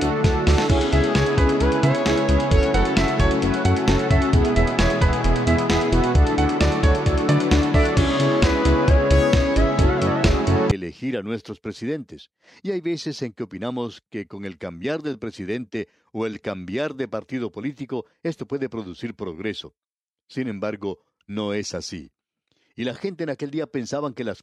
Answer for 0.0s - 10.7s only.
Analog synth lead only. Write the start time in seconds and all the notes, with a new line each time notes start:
Already playing: F#5
0.92 G#4
1.15 G#4
1.60 B4
1.83 C#5
2.51 C#5
2.74 A4
7.74 D5
7.90 D5
7.97 C#5
8.42 B4
8.88 C#5
9.11 C#5
9.56 E5
9.88 F#5
9.97 E5
10.06 D5
10.15 E5